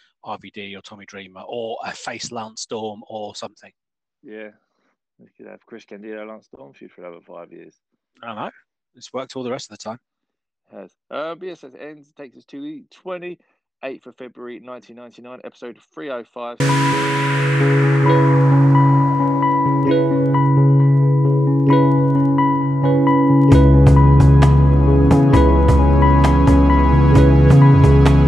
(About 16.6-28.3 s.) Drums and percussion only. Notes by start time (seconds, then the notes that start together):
23.52 cajon bass
23.74 cajon slap
23.87 cajon bass
23.97 cajon slap
24.20 cajon bass
24.42 cajon slap
24.66 cajon slap
24.88 cajon slap
24.96 cajon slap
25.03 cajon slap
25.11 cajon bass
25.34 cajon bass
25.56 cajon slap
25.68 cajon bass
25.79 cajon slap
26.02 cajon slap
26.09 cajon slap
26.17 cajon slap
26.24 cajon slap
26.32 cajon slap
26.40 cajon slap
26.47 cajon bass
26.70 cajon slap
26.93 cajon slap
27.15 cajon bass
27.38 cajon slap
27.50 cajon bass
27.84 cajon bass
28.05 cajon slap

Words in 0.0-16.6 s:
RVD or Tommy Dreamer or a face Lance Storm or something. Yeah, we could have Chris Candido Lance Storm feud for another five years. I know. It's worked all the rest of the time. It has. Uh, but yes, it ends. takes us to the 28th of February 1999, episode 305.